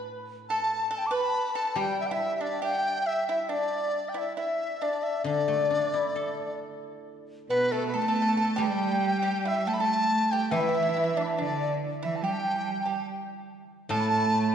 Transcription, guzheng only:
0.00 0.90 A2 soft
1.75 4.37 G3 medium
5.24 7.94 D3 soft
5.48 7.28 A3 soft
5.70 7.50 D4 soft
5.94 7.72 E4 soft
6.16 7.94 A4 soft
8.58 11.17 G3 medium
10.51 13.06 E3 medium
13.89 14.55 A2 medium

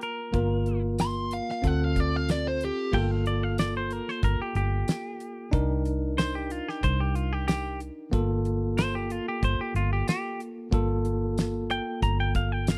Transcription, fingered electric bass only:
0.33 1.39 G1 medium
1.63 2.69 D2 medium
2.93 3.99 G1 loud
4.23 4.37 G1 medium
4.39 muted fingered electric bass stroke soft
4.55 4.82 G1 medium
5.53 6.59 C2 loud
6.83 7.89 C2 loud
8.13 9.19 G1 loud
9.43 9.56 G1 medium
9.74 10.01 G1 medium
10.72 11.78 G1 medium
12.02 12.78 G1 loud

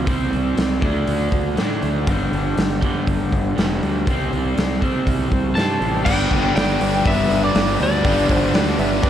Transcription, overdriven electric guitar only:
0.06 0.80 C3 medium
0.06 0.81 G3 medium
0.06 0.82 C4 loud
0.81 1.55 D3 medium
0.81 1.56 A3 medium
0.81 1.57 D4 medium
1.56 2.05 D3 medium
1.56 2.06 A3 medium
1.56 2.07 D4 medium
2.06 2.80 G2 medium
2.06 2.81 D3 medium
2.06 2.81 G3 medium
2.82 3.55 G2 medium
2.82 3.56 D3 medium
2.82 3.60 G3 medium
3.56 4.05 G2 medium
3.56 4.06 D3 medium
3.60 4.08 G3 medium
4.06 4.80 C3 medium
4.06 4.81 G3 medium
4.10 4.80 C4 medium
4.81 5.56 G3 medium
4.81 5.55 C4 medium
4.86 5.55 C3 medium
5.56 6.05 C3 medium
5.56 6.05 G3 medium
5.56 6.06 C4 medium
6.05 8.03 G2 medium
6.05 8.04 D3 loud
6.05 8.05 G3 loud
8.05 9.09 G2 medium
8.05 9.09 D3 loud
8.05 9.09 G3 loud

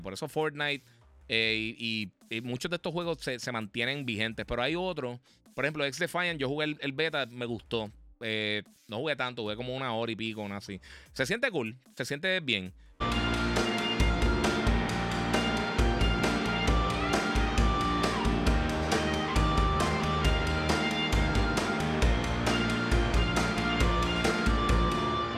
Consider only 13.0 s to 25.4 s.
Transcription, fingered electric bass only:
13.00 13.59 A#1 medium
14.00 14.17 A#1 medium
14.22 14.57 D2 medium
14.67 14.84 A#1 medium
14.89 15.60 A#1 medium
15.79 15.96 A#2 medium
16.01 16.36 A#1 medium
16.46 17.16 A#1 medium
17.58 17.75 A#1 medium
17.80 18.15 A#1 medium
18.24 18.42 A#1 medium
18.47 19.17 D#2 medium
19.36 19.53 D#3 medium
19.58 19.93 D#2 medium
20.03 20.73 D#2 medium
21.12 21.30 D#2 medium
21.36 21.71 G2 loud
21.80 21.97 D#2 medium
22.02 22.72 A#1 medium
22.92 23.09 A#2 medium
23.14 23.49 A#1 medium
23.57 24.28 A#1 loud
24.70 24.87 A#1 loud
24.91 25.09 D2 loud

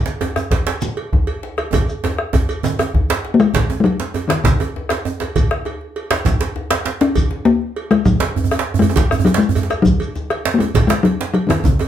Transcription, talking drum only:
3.34 3.41 A#3 medium
3.40 3.79 G#3 loud
3.80 4.28 F#3 loud
3.80 3.85 G#3 medium
4.28 4.43 D#3 medium
4.28 4.30 F#3 medium
4.44 5.16 C#3 medium
7.01 7.47 C#4 loud
7.45 7.92 A#3 loud
7.91 8.07 G#3 loud
8.05 8.79 F#3 loud
8.79 9.22 G#3 medium
9.25 9.40 F#3 medium
9.38 9.84 G#3 loud
9.82 10.44 F#3 medium
10.54 10.60 A#3 medium
10.59 10.87 G#3 medium
10.87 11.05 G#3 medium
11.03 11.33 F#3 medium
11.34 11.47 F#3 medium
11.47 11.66 D#3 medium
11.47 11.50 F#3 medium
11.65 11.88 C#3 medium

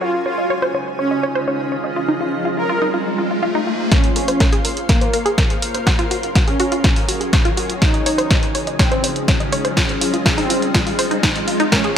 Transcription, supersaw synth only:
0.01 0.18 F4 loud
0.26 0.51 F4 medium
0.99 1.24 C#4 medium
2.58 2.83 A#4 loud
3.92 4.08 C#4 loud
4.16 4.41 C#4 medium
4.89 5.14 A#3 loud
6.48 6.73 C#4 loud
7.82 7.99 D#4 loud
8.06 8.31 D#4 loud
8.79 9.04 C4 loud
10.38 10.63 C4 loud
11.72 11.89 C#4 loud

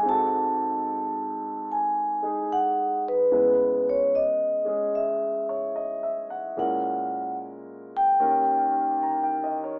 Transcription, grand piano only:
0.00 3.28 G#2 medium
0.00 2.21 G#3 soft
0.05 3.31 C4 medium
0.05 3.32 F#4 soft
0.11 3.33 A4 medium
2.22 3.30 G#3 soft
2.22 3.31 D#4 soft
2.22 3.31 G#4 soft
3.31 6.57 C#3 soft
3.31 4.63 G#3 soft
3.31 6.57 B3 soft
3.31 6.56 E4 soft
3.31 6.58 B4 soft
4.65 6.56 G#3 soft
4.65 6.56 C#4 soft
4.65 6.57 G#4 soft
5.49 5.91 C#5 soft
5.76 6.27 D#5 medium
6.03 6.45 E5 soft
6.30 6.72 F#5 medium
6.57 8.20 A#2 soft
6.57 8.20 G#3 soft
6.57 8.19 C#4 soft
6.57 8.21 E4 soft
6.57 8.20 A#4 soft
8.20 9.79 D#2 medium
8.20 9.79 D#3 medium
8.20 9.79 C#4 soft
8.20 9.79 G4 soft
8.20 9.79 A#4 medium
9.03 9.41 A#5 soft
9.23 9.58 G5 soft
9.44 9.68 D#5 soft
9.64 9.79 C#5 soft

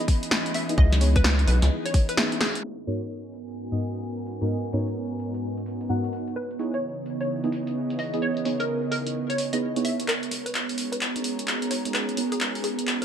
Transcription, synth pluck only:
0.55 0.70 E5 medium
0.78 0.98 D#5 medium
1.16 1.34 B4 loud
1.48 1.68 B4 medium
1.86 1.95 C#5 medium
2.09 2.27 B4 medium
2.41 2.56 G#4 medium
6.36 6.56 B4 loud
6.74 6.99 C#5 loud
7.21 7.45 C#5 medium
7.99 8.14 D#5 medium
8.22 8.42 C#5 medium
8.60 8.78 A#4 medium
8.91 9.12 A#4 loud
9.30 9.40 C#5 medium
9.53 9.71 D#5 medium
9.85 10.00 E5 medium
10.08 10.28 A#4 medium
10.46 10.71 B4 loud
10.92 11.17 B4 medium
11.71 11.86 C#5 medium
11.94 12.14 B4 medium
12.32 12.50 G#4 loud
12.64 12.84 G#4 medium

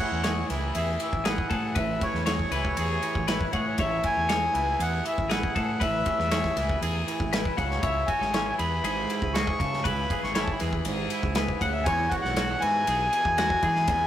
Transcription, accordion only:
0.00 0.46 F#5 medium
0.75 1.00 E5 medium
1.02 1.25 E5 medium
1.26 1.78 F#5 medium
1.77 2.03 E5 medium
2.02 3.52 C#5 medium
3.53 3.66 C#5 medium
3.68 3.80 C#5 medium
3.80 4.05 E5 loud
4.05 4.82 G#5 loud
4.82 5.04 F#5 medium
5.07 5.30 E5 loud
5.30 5.82 F#5 medium
5.82 6.78 E5 loud
7.60 7.69 C#5 medium
7.71 7.82 C#5 medium
7.82 8.08 E5 medium
8.06 8.54 G#5 medium
8.59 9.37 B5 loud
9.34 9.86 C#6 loud
9.84 10.21 B5 loud
10.24 10.33 C#6 medium
10.34 10.43 B5 medium
10.42 10.51 A5 medium
10.52 10.61 B5 medium
11.60 11.73 F#5 medium
11.73 11.85 E5 medium
11.84 12.11 G#5 loud
12.09 12.15 F#5 loud
12.22 12.62 F#5 loud
12.60 14.06 G#5 loud

